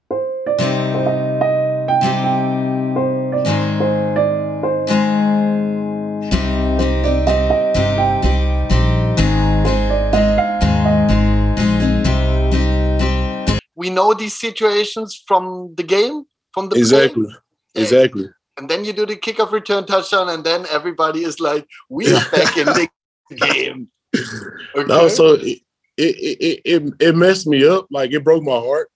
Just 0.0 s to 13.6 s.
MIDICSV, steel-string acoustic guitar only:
0, 0, Header, 1, 2, 480
1, 0, Start_track
1, 0, Key_signature, -3, "minor"
1, 0, Tempo, 477327
1, 597, Time_signature, 3, 2, 24, 8
1, 13666, End_track
2, 0, Start_track
2, 0, Title_t, "Steel-string acoustic guitar"
2, 0, Program_c, 0, 25
2, 588, Note_on_c, 0, 48, 70
2, 602, Note_on_c, 0, 55, 71
2, 613, Note_on_c, 0, 60, 75
2, 627, Note_on_c, 0, 63, 75
2, 637, Note_on_c, 0, 67, 74
2, 2011, Note_off_c, 0, 48, 0
2, 2023, Note_on_c, 0, 48, 63
2, 2028, Note_off_c, 0, 55, 0
2, 2040, Note_on_c, 0, 55, 65
2, 2050, Note_off_c, 0, 60, 0
2, 2054, Note_on_c, 0, 60, 63
2, 2058, Note_off_c, 0, 67, 0
2, 2061, Note_off_c, 0, 63, 0
2, 2065, Note_on_c, 0, 63, 73
2, 2076, Note_on_c, 0, 67, 64
2, 3467, Note_on_c, 0, 44, 56
2, 3470, Note_off_c, 0, 48, 0
2, 3477, Note_on_c, 0, 51, 67
2, 3479, Note_off_c, 0, 55, 0
2, 3488, Note_on_c, 0, 56, 69
2, 3494, Note_off_c, 0, 60, 0
2, 3497, Note_off_c, 0, 67, 0
2, 3498, Note_on_c, 0, 60, 63
2, 3502, Note_off_c, 0, 63, 0
2, 3506, Note_on_c, 0, 63, 64
2, 3515, Note_on_c, 0, 68, 64
2, 4886, Note_off_c, 0, 44, 0
2, 4898, Note_off_c, 0, 51, 0
2, 4898, Note_on_c, 0, 44, 69
2, 4910, Note_off_c, 0, 56, 0
2, 4911, Note_on_c, 0, 51, 70
2, 4922, Note_on_c, 0, 56, 70
2, 4926, Note_off_c, 0, 60, 0
2, 4930, Note_on_c, 0, 60, 70
2, 4934, Note_off_c, 0, 63, 0
2, 4936, Note_off_c, 0, 68, 0
2, 4938, Note_on_c, 0, 63, 64
2, 4949, Note_on_c, 0, 68, 70
2, 6343, Note_off_c, 0, 51, 0
2, 6346, Note_off_c, 0, 44, 0
2, 6347, Note_on_c, 0, 48, 75
2, 6350, Note_off_c, 0, 60, 0
2, 6353, Note_off_c, 0, 56, 0
2, 6357, Note_off_c, 0, 63, 0
2, 6357, Note_on_c, 0, 55, 78
2, 6362, Note_on_c, 0, 60, 76
2, 6369, Note_on_c, 0, 63, 76
2, 6370, Note_off_c, 0, 68, 0
2, 6374, Note_on_c, 0, 67, 84
2, 6816, Note_off_c, 0, 55, 0
2, 6828, Note_on_c, 0, 55, 57
2, 6831, Note_off_c, 0, 48, 0
2, 6837, Note_off_c, 0, 60, 0
2, 6841, Note_on_c, 0, 60, 53
2, 6844, Note_off_c, 0, 67, 0
2, 6849, Note_off_c, 0, 63, 0
2, 6853, Note_on_c, 0, 63, 56
2, 6862, Note_on_c, 0, 67, 60
2, 7063, Note_off_c, 0, 67, 0
2, 7071, Note_off_c, 0, 55, 0
2, 7075, Note_on_c, 0, 67, 42
2, 7078, Note_off_c, 0, 60, 0
2, 7079, Note_off_c, 0, 63, 0
2, 7091, Note_on_c, 0, 63, 40
2, 7106, Note_on_c, 0, 60, 37
2, 7308, Note_on_c, 0, 55, 57
2, 7309, Note_off_c, 0, 60, 0
2, 7315, Note_off_c, 0, 67, 0
2, 7320, Note_off_c, 0, 63, 0
2, 7321, Note_on_c, 0, 60, 55
2, 7333, Note_on_c, 0, 63, 57
2, 7337, Note_on_c, 0, 67, 61
2, 7782, Note_off_c, 0, 55, 0
2, 7787, Note_on_c, 0, 48, 66
2, 7794, Note_on_c, 0, 55, 67
2, 7795, Note_off_c, 0, 60, 0
2, 7797, Note_off_c, 0, 67, 0
2, 7798, Note_off_c, 0, 63, 0
2, 7799, Note_on_c, 0, 60, 74
2, 7802, Note_on_c, 0, 63, 68
2, 7809, Note_on_c, 0, 67, 80
2, 8257, Note_off_c, 0, 55, 0
2, 8270, Note_off_c, 0, 48, 0
2, 8270, Note_on_c, 0, 55, 53
2, 8274, Note_off_c, 0, 60, 0
2, 8278, Note_on_c, 0, 60, 53
2, 8281, Note_off_c, 0, 67, 0
2, 8284, Note_off_c, 0, 63, 0
2, 8288, Note_on_c, 0, 63, 61
2, 8301, Note_on_c, 0, 67, 57
2, 8732, Note_off_c, 0, 55, 0
2, 8744, Note_on_c, 0, 55, 65
2, 8751, Note_off_c, 0, 60, 0
2, 8755, Note_on_c, 0, 60, 67
2, 8763, Note_off_c, 0, 63, 0
2, 8767, Note_off_c, 0, 67, 0
2, 8767, Note_on_c, 0, 63, 69
2, 8777, Note_on_c, 0, 67, 66
2, 9223, Note_on_c, 0, 44, 73
2, 9228, Note_off_c, 0, 55, 0
2, 9228, Note_on_c, 0, 51, 81
2, 9233, Note_off_c, 0, 60, 0
2, 9235, Note_on_c, 0, 56, 78
2, 9237, Note_on_c, 0, 60, 88
2, 9240, Note_off_c, 0, 63, 0
2, 9240, Note_off_c, 0, 67, 0
2, 9244, Note_on_c, 0, 63, 79
2, 9244, Note_on_c, 0, 68, 86
2, 9691, Note_off_c, 0, 56, 0
2, 9704, Note_on_c, 0, 56, 55
2, 9707, Note_off_c, 0, 44, 0
2, 9710, Note_off_c, 0, 51, 0
2, 9712, Note_off_c, 0, 60, 0
2, 9717, Note_on_c, 0, 60, 56
2, 9718, Note_off_c, 0, 68, 0
2, 9724, Note_off_c, 0, 63, 0
2, 9728, Note_on_c, 0, 63, 62
2, 9738, Note_on_c, 0, 68, 62
2, 10173, Note_off_c, 0, 56, 0
2, 10185, Note_on_c, 0, 56, 57
2, 10192, Note_off_c, 0, 60, 0
2, 10196, Note_on_c, 0, 60, 60
2, 10201, Note_off_c, 0, 63, 0
2, 10205, Note_off_c, 0, 68, 0
2, 10205, Note_on_c, 0, 63, 59
2, 10217, Note_on_c, 0, 68, 55
2, 10664, Note_off_c, 0, 56, 0
2, 10666, Note_on_c, 0, 44, 60
2, 10673, Note_on_c, 0, 51, 73
2, 10676, Note_on_c, 0, 56, 72
2, 10678, Note_off_c, 0, 68, 0
2, 10679, Note_off_c, 0, 60, 0
2, 10680, Note_off_c, 0, 63, 0
2, 10683, Note_on_c, 0, 60, 73
2, 10684, Note_on_c, 0, 63, 78
2, 10690, Note_on_c, 0, 68, 79
2, 11135, Note_off_c, 0, 56, 0
2, 11147, Note_on_c, 0, 56, 53
2, 11149, Note_off_c, 0, 44, 0
2, 11152, Note_off_c, 0, 51, 0
2, 11154, Note_off_c, 0, 60, 0
2, 11158, Note_on_c, 0, 60, 54
2, 11161, Note_off_c, 0, 63, 0
2, 11161, Note_off_c, 0, 68, 0
2, 11165, Note_on_c, 0, 63, 55
2, 11179, Note_on_c, 0, 68, 61
2, 11620, Note_off_c, 0, 56, 0
2, 11632, Note_on_c, 0, 56, 62
2, 11638, Note_off_c, 0, 60, 0
2, 11642, Note_on_c, 0, 60, 65
2, 11645, Note_off_c, 0, 68, 0
2, 11650, Note_off_c, 0, 63, 0
2, 11654, Note_on_c, 0, 63, 65
2, 11664, Note_on_c, 0, 68, 77
2, 11853, Note_off_c, 0, 68, 0
2, 11865, Note_off_c, 0, 63, 0
2, 11865, Note_on_c, 0, 68, 50
2, 11872, Note_off_c, 0, 56, 0
2, 11873, Note_off_c, 0, 60, 0
2, 11877, Note_on_c, 0, 63, 42
2, 11885, Note_on_c, 0, 60, 43
2, 11897, Note_on_c, 0, 56, 41
2, 12108, Note_off_c, 0, 68, 0
2, 12111, Note_off_c, 0, 60, 0
2, 12112, Note_off_c, 0, 56, 0
2, 12112, Note_on_c, 0, 48, 70
2, 12114, Note_off_c, 0, 63, 0
2, 12116, Note_on_c, 0, 55, 71
2, 12123, Note_on_c, 0, 60, 72
2, 12127, Note_on_c, 0, 63, 74
2, 12133, Note_on_c, 0, 67, 82
2, 12573, Note_off_c, 0, 55, 0
2, 12585, Note_on_c, 0, 55, 59
2, 12591, Note_off_c, 0, 60, 0
2, 12592, Note_off_c, 0, 48, 0
2, 12595, Note_on_c, 0, 60, 58
2, 12602, Note_off_c, 0, 63, 0
2, 12603, Note_off_c, 0, 67, 0
2, 12606, Note_on_c, 0, 63, 69
2, 12617, Note_on_c, 0, 67, 64
2, 13053, Note_off_c, 0, 55, 0
2, 13065, Note_on_c, 0, 55, 59
2, 13076, Note_off_c, 0, 60, 0
2, 13080, Note_on_c, 0, 60, 62
2, 13083, Note_off_c, 0, 63, 0
2, 13085, Note_off_c, 0, 67, 0
2, 13087, Note_on_c, 0, 63, 62
2, 13099, Note_on_c, 0, 67, 62
2, 13542, Note_on_c, 0, 44, 69
2, 13548, Note_off_c, 0, 55, 0
2, 13549, Note_on_c, 0, 51, 71
2, 13552, Note_on_c, 0, 56, 81
2, 13555, Note_off_c, 0, 60, 0
2, 13559, Note_off_c, 0, 63, 0
2, 13559, Note_on_c, 0, 60, 80
2, 13563, Note_off_c, 0, 67, 0
2, 13563, Note_on_c, 0, 63, 79
2, 13567, Note_on_c, 0, 68, 88
2, 13666, Note_off_c, 0, 44, 0
2, 13666, Note_off_c, 0, 51, 0
2, 13666, Note_off_c, 0, 56, 0
2, 13666, Note_off_c, 0, 60, 0
2, 13666, Note_off_c, 0, 63, 0
2, 13666, Note_off_c, 0, 68, 0
2, 13666, End_track
0, 0, End_of_file